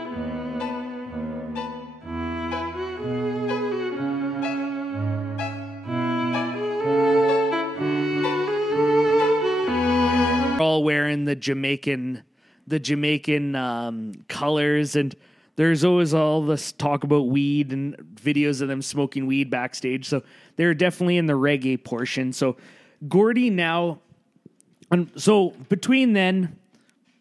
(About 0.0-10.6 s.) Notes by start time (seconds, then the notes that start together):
Already playing: E4
0.11 D#2 B3
0.60 B4 A5
1.07 D#2
1.56 B4 A5
2.04 E2 E4
2.51 B4 G#5
2.76 F#4
3.00 B2 G#4
3.48 B4 G#5
3.72 F#4
3.96 C#3 C#4
4.42 E5 G#5
4.92 G#2
5.38 E5 G#5
5.86 B2 E4
6.33 D5 G#5
6.57 G#4
6.81 C#3 A4
7.28 C#5 A5
7.52 E4
7.76 D3 F#4
8.23 B4 A5
8.47 G#4
8.71 D3 A4
9.19 B4 A5
9.44 F#4
9.66 E2 B3 B4 G#5
10.40 C#4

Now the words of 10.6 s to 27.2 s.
all wearing the Jamaican the Jamaican um, colors, and there's always all this talk about weed and videos of them smoking weed backstage. So they're definitely in the reggae portion. So Gordie now, um, so between then,